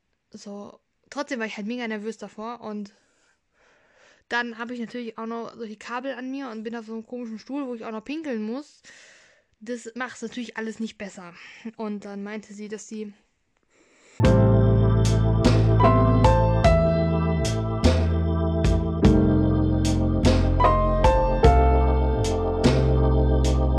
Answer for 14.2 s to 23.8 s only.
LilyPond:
<<
  \new Staff \with { instrumentName = "Upright piano" } { \time 12/8 \key a \minor \tempo 4. = 50 a''4. r8 <e'' b'' c'''>8 <c'' a''>8 e''2. | r2 <ees'' b'' c'''>8 <c'' a''>8 <a' f''>2. | }
  \new Staff \with { instrumentName = "Upright piano" } { \clef bass \time 12/8 \key a \minor <c g c'>2 <c g b>8 r2. r8 | <ees g a>1. | }
  \new Staff \with { instrumentName = "Tonewheel organ" } { \time 12/8 \key a \minor <a e' g'>1. | <a c' ees' g'>1. | }
  \new Staff \with { instrumentName = "Upright bass" } { \clef bass \time 12/8 \key a \minor a,,4. a,,4. e,4 a,,8 e,4. | f,,4. f,,4. c,4 f,,8 c,4. | }
  \new DrumStaff \with { instrumentName = "Drums" } \drummode { \time 12/8 <hh bd>4 hh8 <hh sn>4 <hh bd>8 <hh bd>4 hh8 <hh sn>4 <hh bd>8 | <hh bd>4 hh8 <hh sn>4 <hh bd>8 <hh bd>4 hh8 <hh sn>4 hh8 | }
>>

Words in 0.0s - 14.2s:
so trotzdem war ich halt mega nervös davor und dann habe ich natürlich auch noch solche Kabel an mir und bin auf so einem komischen Stuhl, wo ich auch noch pinkeln muss. Das macht es natürlich alles nicht besser. Und dann meinte sie, dass sie